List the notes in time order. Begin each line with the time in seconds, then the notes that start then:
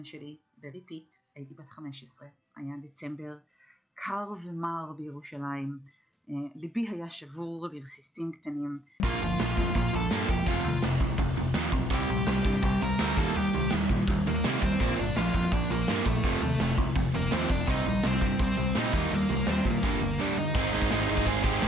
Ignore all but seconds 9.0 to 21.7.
9.03 A#1 A#2 F3 A#3 F4 F5, kick, open hi-hat
9.21 G1 A#2 F3, open hi-hat
9.39 A#1 A#2 F3, snare, open hi-hat
9.57 F2 A#2 F3, kick, open hi-hat
9.75 A#1 A#2 F3 F4 F5, kick, open hi-hat
9.93 A#1 A#2 F3 A4 A5, open hi-hat
10.11 G2 A#2 F3 A#3, snare, open hi-hat
10.28 E1 A#2 F3 G4 G5, kick, open hi-hat
10.46 F1 F2 C3 F3 F4 F5, kick, open hi-hat
10.64 D#2 F2 C3, open hi-hat
10.82 F1 F2 C3, snare, open hi-hat
11.00 C2 F2 C3, kick, open hi-hat
11.18 F1 F2 C3, kick, open hi-hat
11.36 F1 F2 C3, open hi-hat
11.54 D#2 F2 C3 F3, snare, open hi-hat
11.72 B1 F2 C3, kick, open hi-hat
11.90 C2 C3 G3 C4 G4, kick, open hi-hat
11.94 G5
12.09 A#1 C3 G3, open hi-hat
12.27 C2 C3 G3, snare, open hi-hat
12.45 G2 C3 G3, kick, open hi-hat
12.62 C2 C3 G3 G4 G5, kick, open hi-hat
12.81 C2 C3 G3 A#4 A#5, open hi-hat
12.99 D2 C3 G3 C4, snare, open hi-hat
13.17 D#2 D#3 G3 A#3 A4 A5, kick, open hi-hat
13.35 D#2 D#3 G3 G4 G5, open hi-hat
13.53 C2 D#3 G3, open hi-hat
13.70 D#2 D#3 G3, snare, open hi-hat
13.89 A#2 D#3 G3, kick, open hi-hat
14.08 D#2 D#3 G3, kick, open hi-hat
14.26 D#2 D#3 G3 A#3 A#4, open hi-hat
14.44 C3 D#3 G3 A#3, snare, open hi-hat
14.62 D#2 D#3 G3 C4 C5, kick, open hi-hat
14.80 A#1 A#2 F3 A#3, kick, open hi-hat
14.99 G1 A#2 F3 D4 D5, open hi-hat
15.16 A#1 A#2 F3 F4 F5, snare, open hi-hat
15.34 F2 A#2 F3, kick, open hi-hat
15.52 A#1 A#2 F3 D4 D5, kick, open hi-hat
15.70 A#1 A#2 F3 A#3 A#4, open hi-hat
15.88 G2 A#2 F3 A#3, snare, open hi-hat
16.06 A#1 A#2 F3 A3 A4, kick, open hi-hat
16.23 F1 F2 C3 F3, kick, open hi-hat
16.42 D#2 F2 C3, open hi-hat
16.59 F1 F2 C3, snare, open hi-hat
16.78 C2 F2 C3, kick, open hi-hat
16.96 F1 F2 C3, kick, open hi-hat
17.14 F1 F2 C3 A#3 A#4, open hi-hat
17.31 D#2 F2 C3 F3 C4 C5, snare, open hi-hat
17.50 F1 F2 C3 D4 D5, kick, open hi-hat
17.67 C2 C3 G3 C4 D#4 D#5, kick, open hi-hat
17.85 A#1 C3 G3, open hi-hat
18.03 C2 C3 G3 C4 C5, snare, open hi-hat
18.21 G2 C3 G3, kick, open hi-hat
18.39 C2 C3 G3 C4 C5, kick, open hi-hat
18.57 C2 C3 G3, open hi-hat
18.75 A#2 C3 G3 C4 D#4, snare, open hi-hat
18.80 D#5
18.93 D#2 D#3 G3 A#3, kick, open hi-hat
19.11 D#2 D#3 G3 A#3 A#4, open hi-hat
19.29 C2 D#3 G3, open hi-hat
19.47 D#2 D#3 G3 C4 C5, snare, open hi-hat
19.65 A#2 D#3 G3, kick, open hi-hat
19.70 A#3 A#4
19.83 G1 G2 D3 G3, kick, open hi-hat
20.01 G1 G2 D3, open hi-hat
20.20 G2 D3 G3 D4 D5
20.38 G2 D3 D#4 D#5
20.55 G#1 G#3 C4 D#4 G#4 C5, kick, crash
20.73 G#1 G#3 C4 D#4 G#4 C5, crash
20.82 kick
20.90 G#1 G#3 C4 D#4 G#4 C5 D#5, snare, crash
21.08 G#1 G#3 C4 D#4 G#4 C5, crash
21.17 kick
21.25 G#1 G#3 C4 D#4 G#4 C5 G#5, kick, crash
21.43 G#3 C4 D#4 G4 G#4 C5 G5, kick, crash
21.62 G#1 G#3 C4 D#4 G#4 C5, snare, crash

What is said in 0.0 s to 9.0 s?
שלי ב-repeat, הייתי בת 15, היה דצמבר קר ומר בירושלים, אה, ליבי היה שבור לרסיסים קטנים,